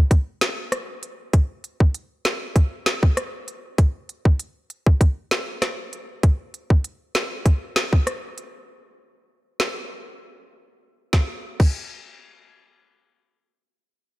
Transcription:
0.11 kick loud
0.11 closed hi-hat medium
0.41 snare loud
0.41 closed hi-hat medium
0.72 cross-stick loud
0.72 closed hi-hat medium
1.03 closed hi-hat medium
1.33 kick loud
1.33 closed hi-hat medium
1.64 closed hi-hat medium
1.80 kick loud
1.94 closed hi-hat medium
2.25 snare loud
2.25 closed hi-hat medium
2.56 kick loud
2.56 closed hi-hat medium
2.86 snare loud
2.86 closed hi-hat medium
3.03 kick loud
3.17 cross-stick loud
3.17 closed hi-hat medium
3.48 closed hi-hat medium
3.78 kick loud
3.78 closed hi-hat medium
4.09 closed hi-hat medium
4.25 kick loud
4.39 closed hi-hat medium
4.70 closed hi-hat soft
4.86 kick loud
5.01 kick loud
5.01 closed hi-hat medium
5.31 snare loud
5.31 closed hi-hat medium
5.62 cross-stick loud
5.62 snare medium
5.62 closed hi-hat medium
5.93 closed hi-hat medium
6.23 kick loud
6.23 closed hi-hat medium
6.54 closed hi-hat soft
6.70 kick medium
6.84 closed hi-hat medium
7.15 snare loud
7.15 closed hi-hat soft
7.46 kick medium
7.46 closed hi-hat medium
7.76 snare loud
7.76 closed hi-hat soft
7.93 kick medium
8.07 cross-stick medium
8.07 closed hi-hat medium
8.38 closed hi-hat medium
9.60 snare loud
11.13 kick loud
11.13 snare medium
11.60 kick loud
11.60 crash medium

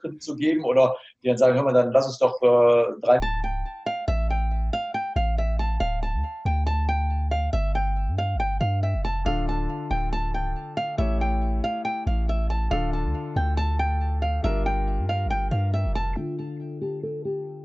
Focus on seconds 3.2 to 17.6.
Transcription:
3.20 3.45 D1 loud
3.20 3.41 A5 medium
3.43 3.64 C#1 loud
3.43 3.84 G5 medium
3.86 4.05 F5 medium
4.08 4.70 A1 loud
4.08 4.27 E5 loud
4.30 4.71 G5 medium
4.73 4.92 F5 medium
4.94 5.13 G5 medium
5.16 5.78 A1 loud
5.16 5.35 F5 medium
5.38 5.57 E5 medium
5.59 5.78 A5 medium
5.80 6.15 D1 loud
5.80 6.00 F5 loud
6.03 6.43 A5 medium
6.14 6.23 D2 loud
6.45 7.49 D2 loud
6.45 6.65 G5 medium
6.67 6.86 A5 loud
6.89 7.29 G5 medium
7.31 7.51 F5 medium
7.53 8.09 G1 loud
7.53 7.72 E5 loud
7.75 8.16 G5 medium
8.08 8.36 G2 loud
8.18 8.37 F5 medium
8.35 8.60 G1 loud
8.40 8.59 G5 medium
8.61 8.96 G2 loud
8.61 8.80 F5 medium
8.83 9.02 E5 medium
8.94 9.24 F1 loud
9.05 9.24 A5 medium
9.25 9.67 D1 loud
9.25 10.95 D3 medium
9.25 10.95 D4 medium
9.25 10.95 F4 medium
9.25 10.96 A4 medium
9.25 9.45 F5 loud
9.49 9.89 A5 medium
9.91 10.35 D1 loud
9.91 10.10 G5 medium
10.13 10.32 A5 medium
10.34 10.54 C#1 loud
10.34 10.75 G5 medium
10.77 10.96 F5 medium
10.97 11.61 A1 loud
10.97 12.67 A3 medium
10.97 12.68 E4 medium
10.97 12.68 G4 medium
10.97 12.69 C#5 medium
10.97 11.18 E5 loud
11.21 11.61 G5 medium
11.64 11.83 F5 loud
11.85 12.04 G5 medium
12.07 12.69 A1 loud
12.07 12.26 F5 medium
12.29 12.48 E5 medium
12.50 12.69 A5 medium
12.70 13.06 D1 loud
12.70 14.40 D3 medium
12.70 14.40 D4 medium
12.70 14.41 F4 medium
12.70 14.41 A4 medium
12.70 12.90 F5 loud
12.93 13.34 A5 medium
13.04 13.14 D2 loud
13.36 14.40 D2 loud
13.36 13.55 G5 medium
13.57 13.77 A5 loud
13.79 14.20 G5 medium
14.22 14.41 F5 medium
14.43 15.00 G1 loud
14.43 16.13 G3 medium
14.43 16.13 D4 medium
14.43 16.13 F4 medium
14.43 16.14 A#4 medium
14.43 14.63 E5 loud
14.66 15.06 G5 medium
14.99 15.27 G2 loud
15.09 15.28 F5 medium
15.25 15.51 G1 loud
15.30 15.49 G5 medium
15.51 15.86 G2 loud
15.51 15.71 F5 medium
15.74 15.93 E5 medium
15.85 16.15 F1 loud
15.95 16.14 A5 medium
16.15 17.64 D3 medium
16.15 17.64 D4 medium
16.15 16.36 F4 loud
16.15 17.64 F4 medium
16.15 17.64 A4 medium
16.39 16.79 A4 medium
16.81 17.00 G4 medium
17.03 17.22 A4 medium
17.25 17.64 G4 medium

